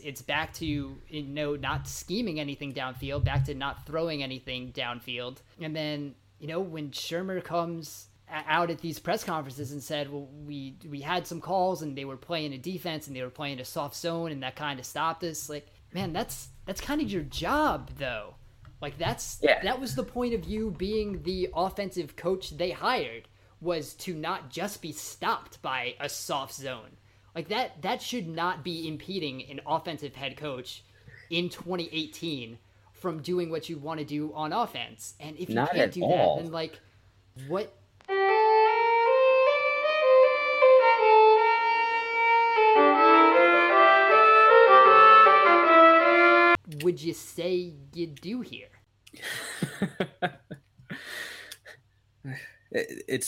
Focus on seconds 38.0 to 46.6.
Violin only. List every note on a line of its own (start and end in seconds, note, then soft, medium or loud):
38.09 38.30 G4 medium
38.29 38.70 A4 medium
38.68 39.08 A#4 medium
39.08 39.48 C5 medium
39.47 39.85 D5 medium
39.85 40.03 D#5 medium
40.04 40.25 C5 medium
40.23 40.63 D5 medium
40.62 40.81 C5 medium
40.81 40.99 A#4 medium
41.00 41.38 A4 medium
41.40 42.58 A#4 medium
42.56 42.76 A4 medium
42.75 42.94 G4 medium
42.94 43.16 A4 medium
43.14 43.33 A#4 medium
43.34 43.41 C5 medium
43.53 43.72 D5 medium
43.73 44.13 E5 medium
44.11 44.49 D5 medium
44.50 44.87 C5 medium
44.88 45.27 C#5 medium
45.26 45.64 D5 medium
45.65 46.02 E5 medium
46.03 46.55 D5 medium